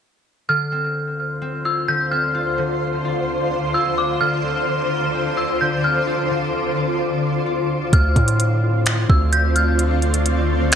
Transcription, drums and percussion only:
7.93 kick loud
7.93 closed hi-hat medium
8.16 kick medium
8.16 closed hi-hat soft
8.28 closed hi-hat medium
8.40 closed hi-hat medium
8.86 finger snap loud
8.86 closed hi-hat medium
9.10 kick loud
9.33 closed hi-hat medium
9.56 closed hi-hat medium
9.79 closed hi-hat medium
10.02 closed hi-hat soft
10.14 closed hi-hat medium
10.26 closed hi-hat medium
10.72 closed hi-hat medium

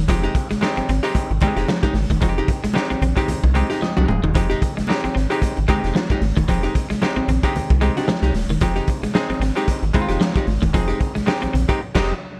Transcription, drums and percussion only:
0.08 kick loud
0.08 closed hi-hat loud
0.08 muted conga medium
0.35 kick loud
0.35 closed hi-hat medium
0.51 snare soft
0.51 closed hi-hat medium
0.61 snare loud
0.61 high conga medium
0.77 closed hi-hat soft
0.89 closed hi-hat medium
1.04 closed hi-hat medium
1.15 kick medium
1.15 closed hi-hat medium
1.15 muted conga medium
1.40 kick loud
1.40 closed hi-hat medium
1.40 low conga medium
1.57 snare soft
1.57 closed hi-hat soft
1.68 snare loud
1.68 high conga medium
1.83 kick loud
1.83 closed hi-hat soft
1.94 snare soft
1.94 open hi-hat medium
1.94 high conga medium
2.09 kick medium
2.09 closed hi-hat medium
2.09 high conga medium
2.20 kick loud
2.20 closed hi-hat medium
2.20 muted conga medium
2.48 kick loud
2.48 closed hi-hat medium
2.64 snare soft
2.64 closed hi-hat medium
2.73 snare loud
2.73 high conga medium
2.90 closed hi-hat soft
3.02 closed hi-hat medium
3.02 low conga medium
3.17 kick medium
3.17 closed hi-hat medium
3.28 closed hi-hat medium
3.28 muted conga medium
3.28 low conga medium
3.44 kick loud
3.55 closed hi-hat medium
3.55 muted conga soft
3.71 snare soft
3.71 closed hi-hat soft
3.82 snare medium
3.82 high conga medium
3.97 high tom medium
4.08 mid tom medium
4.08 high conga medium
4.22 floor tom loud
4.22 high conga medium
4.34 kick loud
4.34 closed hi-hat medium
4.34 muted conga medium
4.51 closed hi-hat soft
4.62 kick medium
4.62 closed hi-hat medium
4.79 snare soft
4.79 closed hi-hat medium
4.87 snare loud
4.87 high conga medium
5.05 closed hi-hat soft
5.17 snare soft
5.17 closed hi-hat medium
5.31 closed hi-hat medium
5.41 kick medium
5.41 closed hi-hat medium
5.41 muted conga medium
5.57 closed hi-hat soft
5.68 kick loud
5.68 closed hi-hat medium
5.68 muted conga soft
5.68 low conga medium
5.84 snare soft
5.84 closed hi-hat soft
5.95 snare loud
5.95 high conga medium
6.10 kick medium
6.22 open hi-hat medium
6.22 high conga medium
6.37 kick medium
6.37 closed hi-hat soft
6.37 high conga medium
6.48 kick loud
6.48 closed hi-hat medium
6.48 muted conga medium
6.64 closed hi-hat soft
6.75 kick loud
6.75 closed hi-hat medium
6.91 snare soft
6.91 closed hi-hat medium
7.02 snare loud
7.02 high conga medium
7.29 closed hi-hat medium
7.29 low conga medium
7.43 kick medium
7.43 closed hi-hat medium
7.55 closed hi-hat medium
7.55 muted conga medium
7.55 low conga medium
7.70 kick loud
7.70 closed hi-hat soft
7.81 closed hi-hat medium
7.81 muted conga soft
7.97 snare soft
7.97 closed hi-hat soft
8.08 snare loud
8.08 high conga medium
8.24 closed hi-hat soft
8.34 snare soft
8.34 open hi-hat medium
8.34 high conga medium
8.50 closed hi-hat medium
8.50 high conga medium
8.61 kick loud
8.61 closed hi-hat medium
8.61 muted conga medium
8.76 closed hi-hat soft
8.87 kick medium
8.87 closed hi-hat medium
9.03 snare soft
9.03 closed hi-hat medium
9.15 snare loud
9.15 high conga medium
9.30 closed hi-hat soft
9.42 snare soft
9.42 closed hi-hat medium
9.56 closed hi-hat medium
9.68 kick medium
9.68 closed hi-hat medium
9.68 muted conga medium
9.83 closed hi-hat soft
9.94 kick loud
9.94 closed hi-hat medium
9.94 low conga medium
10.09 snare soft
10.09 closed hi-hat soft
10.21 snare loud
10.21 high conga medium
10.36 kick loud
10.36 closed hi-hat soft
10.47 open hi-hat medium
10.47 high conga medium
10.62 kick medium
10.62 closed hi-hat medium
10.62 high conga medium
10.74 kick loud
10.74 closed hi-hat medium
10.74 muted conga medium
10.90 closed hi-hat soft
11.01 kick medium
11.01 closed hi-hat medium
11.16 snare soft
11.16 closed hi-hat medium
11.27 snare loud
11.27 high conga medium
11.43 closed hi-hat soft
11.55 closed hi-hat medium
11.55 low conga medium
11.69 kick medium
11.69 closed hi-hat medium
11.95 kick loud
11.95 snare loud
11.95 crash medium

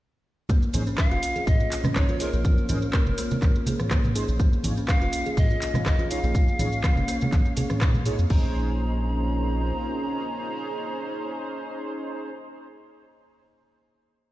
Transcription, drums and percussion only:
0.49 kick loud
0.49 muted conga medium
0.49 high conga loud
0.49 shaker medium
0.63 shaker soft
0.74 mid tom medium
0.74 open hi-hat loud
0.74 high conga medium
0.74 shaker loud
0.87 shaker soft
0.98 kick loud
0.98 cross-stick loud
0.98 clap loud
0.98 muted conga soft
0.98 shaker soft
1.11 shaker soft
1.23 open hi-hat loud
1.23 shaker medium
1.36 muted conga soft
1.36 shaker soft
1.47 kick loud
1.47 mid tom medium
1.47 high conga medium
1.47 low conga loud
1.47 shaker medium
1.60 shaker soft
1.72 clap medium
1.72 open hi-hat medium
1.72 muted conga soft
1.72 shaker medium
1.84 cross-stick medium
1.84 mid tom medium
1.84 high conga medium
1.84 low conga loud
1.84 shaker soft
1.96 kick loud
1.96 cross-stick loud
1.96 clap loud
1.96 shaker medium
2.08 muted conga medium
2.08 high conga medium
2.08 shaker soft
2.20 open hi-hat medium
2.20 shaker medium
2.33 shaker soft
2.45 kick loud
2.45 muted conga soft
2.45 high conga loud
2.45 shaker medium
2.58 shaker soft
2.69 mid tom medium
2.69 open hi-hat medium
2.69 high conga medium
2.69 shaker loud
2.82 shaker soft
2.93 kick loud
2.93 cross-stick loud
2.93 clap loud
2.93 muted conga soft
2.93 high conga medium
2.93 shaker medium
3.06 low conga medium
3.06 shaker soft
3.18 open hi-hat loud
3.18 shaker loud
3.31 muted conga medium
3.31 low conga loud
3.31 shaker soft
3.42 kick loud
3.42 clap soft
3.42 high conga medium
3.42 shaker medium
3.55 shaker soft
3.67 open hi-hat medium
3.67 muted conga soft
3.67 low conga medium
3.67 shaker medium
3.80 cross-stick medium
3.80 mid tom medium
3.80 high conga medium
3.80 shaker soft
3.91 kick loud
3.91 cross-stick loud
3.91 clap medium
3.91 shaker medium
4.04 mid tom medium
4.04 muted conga medium
4.04 high conga medium
4.04 low conga medium
4.04 shaker soft
4.16 open hi-hat medium
4.16 shaker medium
4.28 shaker soft
4.39 kick loud
4.39 muted conga soft
4.39 high conga loud
4.39 shaker medium
4.53 shaker soft
4.64 mid tom medium
4.64 open hi-hat medium
4.64 high conga medium
4.64 shaker loud
4.77 shaker soft
4.88 kick loud
4.88 cross-stick loud
4.88 clap medium
4.88 muted conga soft
4.88 shaker medium
5.01 shaker soft
5.13 open hi-hat medium
5.13 shaker loud
5.26 muted conga soft
5.26 shaker soft
5.37 kick loud
5.37 mid tom medium
5.37 high conga medium
5.37 low conga loud
5.37 shaker medium
5.50 shaker soft
5.62 clap medium
5.62 open hi-hat medium
5.62 muted conga soft
5.62 shaker loud
5.74 cross-stick medium
5.74 mid tom medium
5.74 high conga loud
5.74 low conga loud
5.74 shaker soft
5.86 kick loud
5.86 cross-stick loud
5.86 clap loud
5.86 shaker medium
5.99 muted conga medium
5.99 high conga medium
5.99 shaker soft
6.11 open hi-hat medium
6.11 shaker medium
6.24 shaker soft
6.34 kick loud
6.34 muted conga medium
6.34 high conga loud
6.34 shaker medium
6.48 shaker soft
6.59 mid tom medium
6.59 open hi-hat medium
6.59 high conga medium
6.59 shaker loud
6.72 shaker soft
6.83 kick loud
6.83 cross-stick loud
6.83 clap medium
6.83 muted conga soft
6.83 high conga medium
6.83 shaker medium
6.96 low conga medium
6.96 shaker soft
7.08 open hi-hat medium
7.08 shaker loud
7.21 muted conga soft
7.21 low conga loud
7.21 shaker soft
7.32 kick loud
7.32 clap soft
7.32 high conga medium
7.32 shaker medium
7.45 shaker soft
7.57 open hi-hat medium
7.57 muted conga soft
7.57 low conga loud
7.57 shaker loud
7.70 cross-stick medium
7.70 mid tom loud
7.70 high conga loud
7.70 shaker soft
7.81 kick loud
7.81 cross-stick loud
7.81 clap loud
7.81 shaker medium
7.94 mid tom medium
7.94 muted conga medium
7.94 high conga medium
7.94 low conga medium
7.94 shaker soft
8.06 open hi-hat medium
8.06 shaker medium
8.19 shaker soft
8.30 kick loud
8.30 crash medium

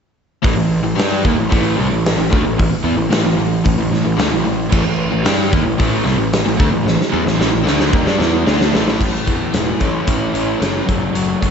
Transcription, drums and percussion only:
0.44 kick loud
0.44 open hi-hat medium
0.99 snare loud
0.99 open hi-hat medium
1.25 kick loud
1.52 kick loud
1.52 open hi-hat medium
2.06 snare medium
2.06 open hi-hat medium
2.33 kick loud
2.60 kick medium
2.60 open hi-hat medium
3.12 snare loud
3.12 open hi-hat medium
3.65 kick medium
3.65 open hi-hat medium
3.94 snare soft
4.19 snare loud
4.19 open hi-hat soft
4.72 kick loud
4.72 crash loud
5.25 snare loud
5.25 open hi-hat medium
5.53 kick loud
5.80 kick medium
5.80 open hi-hat medium
6.06 snare soft
6.33 snare loud
6.33 open hi-hat medium
6.60 kick loud
6.88 snare medium
7.01 snare medium
7.27 snare medium
7.41 snare medium
7.67 snare medium
7.80 snare medium
7.93 kick medium
8.07 snare medium
8.21 snare medium
8.47 snare medium
8.61 snare medium
8.75 snare medium
8.88 snare medium
9.01 kick medium
9.01 crash medium
9.27 kick medium
9.27 closed hi-hat medium
9.54 snare loud
9.54 closed hi-hat medium
9.80 kick medium
9.80 closed hi-hat soft
10.07 kick medium
10.07 closed hi-hat medium
10.35 closed hi-hat medium
10.62 snare medium
10.62 closed hi-hat medium
10.89 kick medium
10.89 closed hi-hat medium
11.15 closed hi-hat medium
11.42 kick medium
11.42 closed hi-hat medium

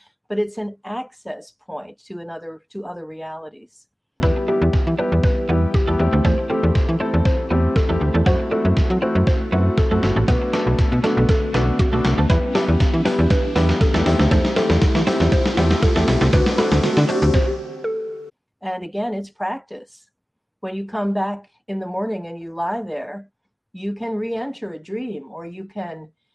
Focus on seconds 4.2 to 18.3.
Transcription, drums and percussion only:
4.23 kick loud
4.23 snare medium
4.73 kick loud
4.73 snare medium
5.24 kick loud
5.24 snare medium
5.74 kick loud
5.74 snare medium
6.25 kick loud
6.25 snare medium
6.75 kick loud
6.75 snare medium
7.25 kick loud
7.25 snare medium
7.76 kick loud
7.76 snare medium
8.26 kick loud
8.26 snare medium
8.77 kick loud
8.77 snare medium
9.27 kick loud
9.27 snare medium
9.78 kick loud
9.78 snare medium
10.03 snare medium
10.28 kick loud
10.28 snare medium
10.28 closed hi-hat medium
10.53 snare medium
10.53 closed hi-hat soft
10.79 kick loud
10.79 snare medium
10.79 closed hi-hat medium
11.04 snare medium
11.04 closed hi-hat medium
11.29 kick loud
11.29 snare medium
11.29 closed hi-hat medium
11.54 snare medium
11.54 closed hi-hat medium
11.79 kick loud
11.79 snare medium
11.79 closed hi-hat medium
12.05 snare medium
12.05 closed hi-hat medium
12.30 kick loud
12.30 snare medium
12.30 closed hi-hat medium
12.55 snare medium
12.55 open hi-hat medium
12.80 kick loud
12.80 snare loud
12.80 closed hi-hat medium
13.05 snare medium
13.05 open hi-hat medium
13.30 kick loud
13.30 snare loud
13.30 closed hi-hat medium
13.56 snare loud
13.56 open hi-hat medium
13.69 snare loud
13.81 kick loud
13.81 snare loud
13.81 closed hi-hat medium
13.94 snare loud
14.06 snare loud
14.06 open hi-hat medium
14.19 snare loud
14.31 kick loud
14.31 snare loud
14.31 closed hi-hat medium
14.45 snare loud
14.56 snare loud
14.56 open hi-hat medium
14.70 snare loud
14.82 kick loud
14.82 snare loud
14.82 closed hi-hat medium
14.95 snare loud
15.07 snare loud
15.07 open hi-hat medium
15.20 snare loud
15.32 kick loud
15.32 snare loud
15.32 closed hi-hat medium
15.45 snare loud
15.57 snare loud
15.57 open hi-hat medium
15.71 snare loud
15.82 kick loud
15.82 snare loud
15.82 closed hi-hat medium
15.96 snare loud
16.08 snare loud
16.08 open hi-hat medium
16.21 snare loud
16.33 kick loud
16.33 snare loud
16.33 closed hi-hat medium
16.33 shaker medium
16.46 snare loud
16.46 shaker medium
16.58 snare loud
16.58 open hi-hat medium
16.58 shaker soft
16.72 snare loud
16.72 shaker medium
16.83 snare loud
16.83 closed hi-hat medium
16.83 shaker medium
16.97 snare loud
16.97 shaker medium
17.09 open hi-hat medium
17.09 shaker medium
17.22 shaker medium
17.34 kick loud
17.34 snare medium

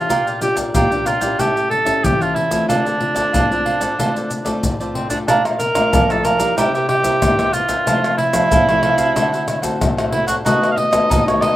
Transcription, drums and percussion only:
0.10 pandeiro medium
0.10 maracas medium
0.10 surdo soft
0.27 pandeiro soft
0.27 maracas soft
0.42 pandeiro medium
0.42 maracas medium
0.57 pandeiro medium
0.57 maracas medium
0.57 surdo soft
0.75 pandeiro medium
0.75 maracas medium
0.75 surdo loud
0.92 pandeiro soft
0.92 maracas soft
1.06 pandeiro medium
1.06 maracas medium
1.21 pandeiro medium
1.21 maracas medium
1.21 surdo soft
1.39 pandeiro medium
1.39 maracas medium
1.39 surdo medium
1.57 pandeiro soft
1.57 maracas soft
1.71 pandeiro soft
1.86 pandeiro medium
1.86 maracas medium
1.86 surdo soft
2.04 pandeiro medium
2.04 maracas medium
2.04 surdo medium
2.21 pandeiro soft
2.21 maracas soft
2.36 pandeiro soft
2.51 pandeiro medium
2.51 maracas medium
2.51 surdo soft
2.70 pandeiro medium
2.70 maracas medium
2.70 surdo soft
2.86 pandeiro soft
2.86 maracas soft
3.01 pandeiro soft
3.16 pandeiro medium
3.16 maracas medium
3.16 surdo soft
3.34 pandeiro medium
3.34 maracas medium
3.34 surdo loud
3.52 pandeiro soft
3.52 maracas soft
3.66 pandeiro soft
3.81 pandeiro medium
3.81 maracas medium
3.81 surdo soft
4.00 pandeiro medium
4.00 maracas medium
4.00 surdo medium
4.16 pandeiro soft
4.16 maracas soft
4.31 pandeiro soft
4.31 maracas medium
4.46 pandeiro medium
4.46 maracas medium
4.46 surdo soft
4.63 pandeiro medium
4.63 maracas medium
4.63 surdo medium
4.81 pandeiro soft
4.81 maracas soft
4.95 pandeiro medium
5.10 pandeiro medium
5.10 maracas medium
5.10 surdo soft
5.28 pandeiro medium
5.28 tamborim medium
5.28 maracas medium
5.28 surdo medium
5.45 pandeiro soft
5.45 tamborim medium
5.45 maracas soft
5.60 pandeiro medium
5.60 maracas medium
5.75 pandeiro medium
5.75 tamborim medium
5.75 maracas medium
5.75 surdo soft
5.93 pandeiro medium
5.93 maracas medium
5.93 surdo loud
6.10 pandeiro soft
6.10 tamborim medium
6.10 maracas soft
6.25 pandeiro medium
6.25 tamborim medium
6.25 maracas medium
6.40 pandeiro medium
6.40 maracas medium
6.40 surdo soft
6.58 pandeiro medium
6.58 tamborim medium
6.58 maracas medium
6.58 surdo soft
6.75 pandeiro soft
6.75 maracas soft
6.89 pandeiro medium
6.89 tamborim medium
7.04 pandeiro medium
7.04 maracas medium
7.04 surdo soft
7.22 pandeiro medium
7.22 tamborim medium
7.22 maracas medium
7.22 surdo medium
7.39 pandeiro soft
7.39 tamborim medium
7.39 maracas soft
7.54 pandeiro medium
7.54 maracas medium
7.69 pandeiro medium
7.69 maracas medium
7.69 surdo soft
7.87 pandeiro medium
7.87 tamborim medium
7.87 maracas medium
7.87 surdo medium
8.04 pandeiro soft
8.04 tamborim medium
8.04 maracas soft
8.18 pandeiro soft
8.33 pandeiro medium
8.33 tamborim medium
8.33 maracas medium
8.33 surdo soft
8.52 pandeiro medium
8.52 maracas medium
8.52 surdo loud
8.69 pandeiro soft
8.69 tamborim medium
8.69 maracas soft
8.83 pandeiro medium
8.83 tamborim medium
8.98 pandeiro medium
8.98 maracas medium
8.98 surdo soft
9.16 pandeiro medium
9.16 tamborim medium
9.16 maracas medium
9.16 surdo medium
9.34 pandeiro soft
9.34 maracas soft
9.48 pandeiro medium
9.48 tamborim medium
9.48 maracas medium
9.63 pandeiro medium
9.63 maracas medium
9.63 surdo soft
9.81 pandeiro medium
9.81 tamborim medium
9.81 maracas medium
9.81 surdo medium
9.98 pandeiro soft
9.98 tamborim medium
9.98 maracas soft
10.12 pandeiro medium
10.28 pandeiro medium
10.28 maracas medium
10.28 surdo soft
10.46 pandeiro medium
10.46 tamborim medium
10.46 maracas medium
10.46 surdo medium
10.63 pandeiro soft
10.63 tamborim medium
10.63 maracas soft
10.78 pandeiro medium
10.93 pandeiro medium
10.93 tamborim medium
10.93 maracas medium
10.93 surdo soft
11.11 pandeiro medium
11.11 maracas medium
11.11 surdo loud
11.28 pandeiro soft
11.28 tamborim medium
11.28 maracas soft
11.42 pandeiro medium
11.42 tamborim medium

